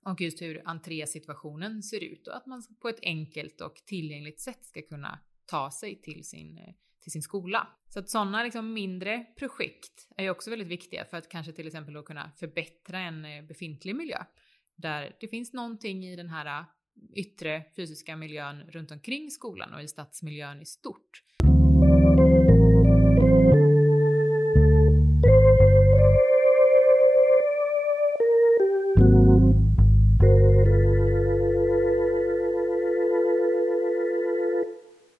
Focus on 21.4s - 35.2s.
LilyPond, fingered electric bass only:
\new Staff \with { instrumentName = "Fingered electric bass" } { \clef bass \time 12/8 \key g \mixolydian \tempo 4. = 53 d,4. a,,4. d4. d,4 aes,,8 | g,,4 r2. r8 aes,,4 aes,,8 | g,,1. | }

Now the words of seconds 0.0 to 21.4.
Och just hur entrésituationen ser ut och att man på ett enkelt och tillgängligt sätt ska kunna ta sig till sin, eh, till sin skola. Så att sådana liksom mindre projekt är ju också väldigt viktiga för att kanske till exempel då kunna förbättra en eh, befintlig miljö. Där det finns någonting i den här eh, yttre fysiska miljön runt omkring skolan och i stadsmiljön i stort